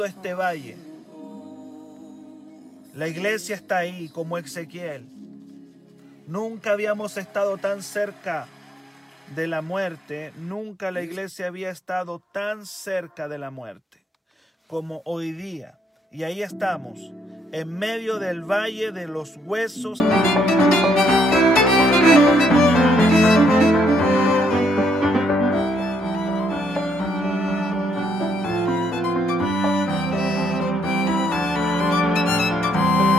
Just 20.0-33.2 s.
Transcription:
Already playing: B1 B2 G3 A3 D4 D5
20.11 B1 B2 G3 G4 G5
20.24 F4 F5
20.36 G3 D4 D5
20.48 E4 E5
20.59 B1 B2 G3 D4 D5
20.71 F4 F5
20.83 G3 D4 D5
20.95 G4 G5
21.07 C2 C3 G4 G5
21.31 G3 E4 C5 E5
21.55 C2 C3 C4 A4 A5
21.68 G4 G5
21.79 G3 E4 C5
21.91 F4 F5
22.03 C2 C3 E4 E5
22.14 D4 D5
22.27 G3 E4 C5
22.39 E4 E5
22.50 F1 F2 B3 D4 D5
22.74 A3 C4 F4 C5
22.98 F1 F2 A3 F4 F5
23.11 E4 E5
23.23 A3 F4 C5
23.36 D4 D5
23.47 F1 F2 A3 C4 C5
23.60 E4 E5
23.73 A3 F4 C5
23.87 D4 D5
23.98 G1 G2 G3 C4 C5
24.26 G3 D4 G4
24.51 G1 G2 B3 B4
24.77 G3 D4 G4
25.02 G1 G2 D4
25.14 C4
25.29 G3 D4 G4
25.40 B3
25.53 C2 G3 E4 G5
25.78 G3 A5
26.01 F3 G3 E4 G5
26.14 B5
26.27 G3
26.39 C6
26.51 C2 F3 D4 A5
26.75 D4 D5 F5
26.99 B1 G3 D4 G5
27.23 G3 E5
27.48 F3
27.71 G3 D5
27.95 B2 G3 D4 G5
28.20 D4 E4
28.44 A2 F3 F4 A5
28.68 C4 B5
28.92 F3 B3 F4 A5
29.04 C6
29.16 C4
29.28 D6
29.40 G2 G3 D4 B5
29.64 D4 D5
29.88 E2 G3 C4 G5
30.13 G3 E5
30.36 F3
30.60 G3 C5
30.84 E3 G3 C4 G5
31.07 E4 B5
31.31 D2 F3 D4 A5
31.55 A3 B5
31.80 G3 C6
31.91 D6
32.03 A3
32.15 E6
32.27 A2 F6
32.39 E6
32.51 F4
32.63 D6
32.74 E2 G3 C4 C6
33.00 G3

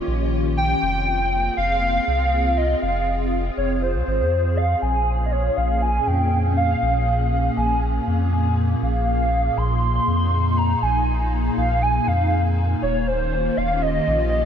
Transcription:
Already playing: D#3 A#3 C#4 F4 G4 C#5
0.07 A#1
0.57 G5
0.82 F1 C4
1.31 G#4
1.57 F1 F5
2.07 C2
2.57 D#5
2.82 F1 F5
3.57 F1 C#5
3.82 C5
3.94 C2
4.07 G#1
4.19 F2
4.57 F5
4.82 A#1 A#2 G#5
5.01 A#3
5.10 C#4
5.26 D#5
5.32 C#5
5.57 A#1 F5
5.82 G#5
6.07 F2 G5
6.57 F5
6.82 A#1
7.32 F5
7.57 A#1 G#5
8.07 F2
8.82 A#1 F5
9.51 D#4
9.57 A#1 C6
10.07 F2
10.57 A#5
10.82 A#1 G#5
11.57 A#1 F5
11.82 G#5
12.07 F2 F5
12.82 D#1 D#3 C#5
13.07 F4 C5
13.13 C#4
13.50 G4
13.57 D#1 F5
13.82 D#5
14.07 A#1
14.32 D#5

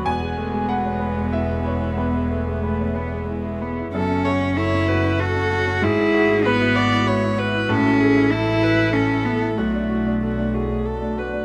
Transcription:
0.05 E1 E2 G#3 B3 G#4 E5 G#5
0.20 G#3
0.37 A3
0.53 G#3
0.69 B4 F#5
0.84 C#5
1.00 B4
1.16 G#3
1.32 E4 E5
1.47 G#3
1.64 B4 C#5
1.80 E4
1.97 E2 B4
2.13 G#3
2.30 A3
2.47 G#3
2.62 A3 B4
2.79 C#5
2.95 B3 B4
3.12 G#3
3.28 G#3 E4
3.45 G#3
3.62 B3 B4
3.78 E4
3.93 F#1 F#2 A3 C#4 F#4 A4 C#5
4.10 C#4
4.25 F#4 C#5
4.42 C#4
4.56 E4 A4 C#5
4.73 C#4
4.88 F#4 B4
5.04 C#4
5.20 F#4 A4
5.35 C#4
5.51 F#4
5.66 C#4
5.82 G#1 G#2 G#3 E4 G#4 E5
5.98 E4
6.14 F#4
6.30 E4
6.45 B3 B4
6.61 E4
6.76 F#4 D5
6.91 E4
7.07 B4 C#5
7.23 E4
7.38 F#4 B4
7.54 E4
7.69 A1 A2 A3 C#4 E4 A4
7.85 E4
8.00 G#4 A4
8.16 E4
8.31 E4 A4
8.47 E4
8.62 A4 B4
8.78 E4
8.93 C#4 A4
9.10 E4
9.25 B3 A4
9.41 E4
9.57 B1 A3 F#4 D5
9.74 D4
9.89 F#4
10.06 D4
10.22 F#4 A4
10.38 D4
10.54 F#4 G#4
10.70 D4
10.85 A4
11.02 D4
11.17 F#4 B4
11.33 D4

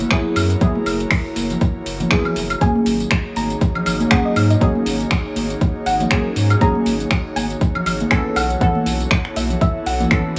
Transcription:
Already playing: B3 E4 F#4 A#4 C#5
0.00 closed hi-hat, tambourine, high conga
0.11 F#3 B3 E4 G#4, finger snap, kick, closed hi-hat, tambourine
0.36 F#2, open hi-hat, tambourine, high woodblock
0.50 closed hi-hat, tambourine
0.60 F#3 B3 E4 G#4, kick, closed hi-hat, tambourine
0.75 high conga
0.86 F#1, open hi-hat, tambourine, high woodblock
1.00 closed hi-hat, tambourine
1.11 finger snap, kick, open hi-hat, tambourine
1.36 F#1, open hi-hat, tambourine, high conga
1.50 closed hi-hat, tambourine, low conga
1.61 kick, closed hi-hat, tambourine
1.86 F#1, open hi-hat, tambourine
2.00 closed hi-hat, tambourine, high conga, low conga
2.11 F#3 B3 E4 G#4, finger snap, kick, closed hi-hat, tambourine
2.25 low conga, high woodblock
2.36 F#1, open hi-hat, tambourine
2.50 closed hi-hat, tambourine, high woodblock
2.60 F#3 A#3 C#4 D#4 F#4 G#4 C#5 G#5, kick, closed hi-hat, tambourine
2.75 high conga
2.86 G#1, open hi-hat, tambourine
3.00 closed hi-hat, tambourine
3.11 finger snap, kick, closed hi-hat, tambourine
3.36 G#1 A#5, open hi-hat, tambourine, high conga
3.50 closed hi-hat, tambourine
3.61 kick, closed hi-hat, tambourine
3.75 low conga, high woodblock
3.86 G#1, open hi-hat, tambourine, high woodblock
4.00 closed hi-hat, tambourine, high conga
4.11 F#3 A#3 C#4 G#4 F#5, finger snap, kick, closed hi-hat, tambourine
4.25 D#5
4.36 G#2, open hi-hat, tambourine, high woodblock
4.50 D#5, closed hi-hat, tambourine
4.60 F#3 A#3 C#4 G#4, kick, closed hi-hat, tambourine
4.75 high conga
4.86 G#1, open hi-hat, tambourine
5.00 closed hi-hat, tambourine
5.11 finger snap, kick, closed hi-hat, tambourine
5.36 G#1, open hi-hat, tambourine, high conga
5.50 closed hi-hat, tambourine
5.61 kick, closed hi-hat, tambourine
5.86 G#1 F#5, open hi-hat, tambourine
6.00 closed hi-hat, tambourine, high conga, low conga
6.11 F#3 A#3 C#4 G#4, finger snap, kick, closed hi-hat, tambourine
6.36 G#2, open hi-hat, tambourine
6.50 closed hi-hat, tambourine, high woodblock
6.60 F#3 A#3 C#4 G#4 A#5, kick, closed hi-hat, tambourine
6.75 high conga
6.86 G#1, open hi-hat, tambourine
7.00 closed hi-hat, tambourine
7.11 finger snap, kick, closed hi-hat, tambourine
7.36 G#1 G#5, open hi-hat, tambourine, high conga
7.50 closed hi-hat, tambourine
7.61 kick, closed hi-hat, tambourine
7.75 low conga, high woodblock
7.86 G#1, open hi-hat, tambourine, high woodblock
8.00 closed hi-hat, tambourine, high conga
8.11 E3 B3 C#4 A4 G#5, finger snap, kick, closed hi-hat, tambourine
8.36 B1 B3 E4 A4 F#5, open hi-hat, tambourine, high woodblock
8.50 closed hi-hat, tambourine
8.60 E3 B3 C#4 A4 F#5, kick, closed hi-hat, tambourine
8.75 high conga
8.86 B1, open hi-hat, tambourine
9.00 closed hi-hat, tambourine
9.11 finger snap, kick, closed hi-hat, tambourine
9.25 finger snap
9.36 B1 E5, open hi-hat, tambourine, high conga
9.50 closed hi-hat, tambourine, low conga
9.61 E5, kick, closed hi-hat, tambourine
9.86 B1 F#5, open hi-hat, tambourine
10.00 closed hi-hat, tambourine, high conga, low conga
10.11 E3 B3 C#4 A4, finger snap, kick, closed hi-hat, tambourine

